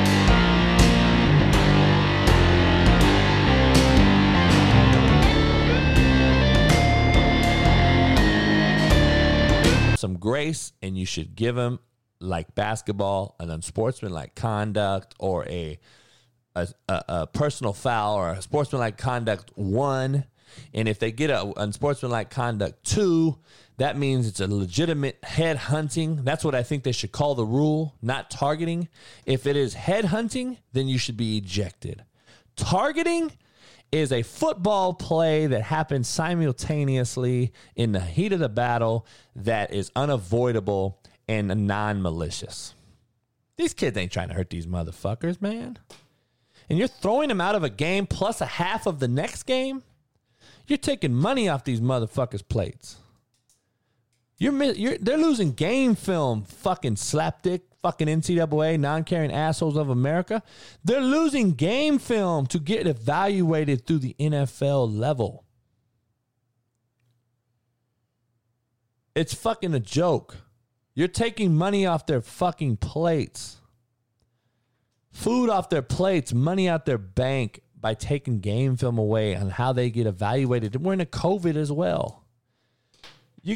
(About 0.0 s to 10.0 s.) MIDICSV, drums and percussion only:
0, 0, Header, 1, 2, 480
1, 0, Start_track
1, 0, Key_signature, -1, "minor"
1, 0, Tempo, 737101
1, 1480, Time_signature, 4, 2, 24, 8
1, 6485, End_track
2, 0, Start_track
2, 0, Title_t, "Drums"
2, 35, Note_on_c, 9, 49, 60
2, 100, Note_off_c, 9, 49, 0
2, 180, Note_on_c, 9, 36, 104
2, 246, Note_off_c, 9, 36, 0
2, 512, Note_on_c, 9, 49, 60
2, 516, Note_on_c, 9, 36, 113
2, 518, Note_on_c, 9, 38, 118
2, 577, Note_off_c, 9, 49, 0
2, 581, Note_off_c, 9, 36, 0
2, 583, Note_off_c, 9, 38, 0
2, 997, Note_on_c, 9, 36, 102
2, 998, Note_on_c, 9, 49, 66
2, 1063, Note_off_c, 9, 36, 0
2, 1063, Note_off_c, 9, 49, 0
2, 1479, Note_on_c, 9, 36, 114
2, 1480, Note_on_c, 9, 49, 68
2, 1545, Note_off_c, 9, 36, 0
2, 1545, Note_off_c, 9, 49, 0
2, 1865, Note_on_c, 9, 36, 112
2, 1930, Note_off_c, 9, 36, 0
2, 1960, Note_on_c, 9, 36, 110
2, 1960, Note_on_c, 9, 49, 68
2, 2025, Note_off_c, 9, 36, 0
2, 2025, Note_off_c, 9, 49, 0
2, 2438, Note_on_c, 9, 49, 72
2, 2444, Note_on_c, 9, 38, 119
2, 2503, Note_off_c, 9, 49, 0
2, 2509, Note_off_c, 9, 38, 0
2, 2586, Note_on_c, 9, 36, 111
2, 2651, Note_off_c, 9, 36, 0
2, 2926, Note_on_c, 9, 38, 67
2, 2991, Note_off_c, 9, 38, 0
2, 3066, Note_on_c, 9, 48, 70
2, 3131, Note_off_c, 9, 48, 0
2, 3211, Note_on_c, 9, 45, 90
2, 3276, Note_off_c, 9, 45, 0
2, 3308, Note_on_c, 9, 43, 85
2, 3373, Note_off_c, 9, 43, 0
2, 3401, Note_on_c, 9, 36, 113
2, 3403, Note_on_c, 9, 49, 55
2, 3466, Note_off_c, 9, 36, 0
2, 3468, Note_off_c, 9, 49, 0
2, 3880, Note_on_c, 9, 36, 104
2, 3884, Note_on_c, 9, 49, 50
2, 3945, Note_off_c, 9, 36, 0
2, 3949, Note_off_c, 9, 49, 0
2, 4265, Note_on_c, 9, 36, 113
2, 4330, Note_off_c, 9, 36, 0
2, 4357, Note_on_c, 9, 49, 60
2, 4363, Note_on_c, 9, 38, 109
2, 4422, Note_off_c, 9, 49, 0
2, 4428, Note_off_c, 9, 38, 0
2, 4651, Note_on_c, 9, 36, 106
2, 4716, Note_off_c, 9, 36, 0
2, 4839, Note_on_c, 9, 49, 58
2, 4904, Note_off_c, 9, 49, 0
2, 4985, Note_on_c, 9, 36, 100
2, 5050, Note_off_c, 9, 36, 0
2, 5318, Note_on_c, 9, 36, 107
2, 5320, Note_on_c, 9, 49, 64
2, 5384, Note_off_c, 9, 36, 0
2, 5386, Note_off_c, 9, 49, 0
2, 5711, Note_on_c, 9, 38, 32
2, 5776, Note_off_c, 9, 38, 0
2, 5797, Note_on_c, 9, 36, 104
2, 5799, Note_on_c, 9, 49, 60
2, 5862, Note_off_c, 9, 36, 0
2, 5864, Note_off_c, 9, 49, 0
2, 6182, Note_on_c, 9, 36, 107
2, 6247, Note_off_c, 9, 36, 0
2, 6276, Note_on_c, 9, 49, 61
2, 6281, Note_on_c, 9, 38, 117
2, 6341, Note_off_c, 9, 49, 0
2, 6347, Note_off_c, 9, 38, 0
2, 6485, End_track
0, 0, End_of_file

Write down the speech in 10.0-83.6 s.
some grace and you should give them, like basketball, an unsportsmanlike conduct or a, a, a, a personal foul or a sportsmanlike conduct one and if they get a unsportsmanlike conduct two, that means it's a legitimate head hunting. That's what I think they should call the rule, not targeting. If it is head hunting, then you should be ejected. Targeting is a football play that happens simultaneously in the heat of the battle that is unavoidable and non malicious. These kids ain't trying to hurt these motherfuckers, man. And you're throwing them out of a game plus a half of the next game? You're taking money off these motherfuckers' plates. You're, you're they're losing game film, fucking slapdick, fucking NCAA, non-caring assholes of America. They're losing game film to get evaluated through the NFL level. It's fucking a joke. You're taking money off their fucking plates. Food off their plates, money out their bank, by taking game film away on how they get evaluated. We're in a COVID as well. You